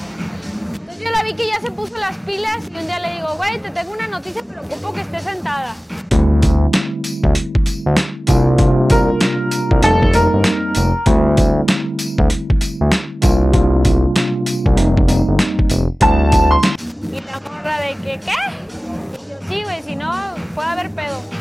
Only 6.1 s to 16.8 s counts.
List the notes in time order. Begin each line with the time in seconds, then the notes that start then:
6.11 D2 D3 G3 A3 C4 E4, kick, closed hi-hat
6.42 kick, closed hi-hat, tambourine
6.73 snare, closed hi-hat
7.04 closed hi-hat, tambourine
7.24 D2, kick
7.35 closed hi-hat
7.55 kick
7.66 closed hi-hat, tambourine
7.86 D2
7.97 snare, closed hi-hat
8.27 C2 C3 G3 A#3 D4 F4, kick, closed hi-hat, tambourine
8.57 C3 G3 A#3 D4 F4, kick, closed hi-hat
8.90 A#4, kick, closed hi-hat, tambourine
9.21 snare, closed hi-hat
9.51 closed hi-hat, tambourine
9.71 C2, kick
9.81 F1 F2 G3 A#3 C4 D#4 A4, closed hi-hat
10.03 kick
10.13 F2 G3 A#3 C4 D#4 A#4, closed hi-hat, tambourine
10.34 G1
10.44 snare, closed hi-hat
10.75 F1, closed hi-hat, tambourine
11.06 D2 D3 G3 A3 C4 E4, kick, closed hi-hat
11.37 kick, closed hi-hat, tambourine
11.68 snare, closed hi-hat
11.99 closed hi-hat, tambourine
12.18 D2, kick
12.30 closed hi-hat
12.50 kick
12.61 closed hi-hat, tambourine
12.81 D2
12.92 snare, closed hi-hat
13.21 C2 C3 G3 A#3 D4 F4, kick, closed hi-hat, tambourine
13.52 C3 G3 A#3 D4 F4, kick, closed hi-hat
13.85 kick, closed hi-hat, tambourine
14.16 snare, closed hi-hat
14.46 closed hi-hat, tambourine
14.66 C2, kick
14.76 F1 F2 G3 A#3 C4 D#4, closed hi-hat
14.97 kick
15.07 F2 G3 A#3 C4 D#4, closed hi-hat, tambourine
15.28 G1
15.39 snare, closed hi-hat
15.59 kick
15.70 F1, closed hi-hat, tambourine
16.00 D2 D3 G3 A3 C4 E4 A5, kick, closed hi-hat
16.32 kick, closed hi-hat, tambourine
16.51 C6
16.63 snare, closed hi-hat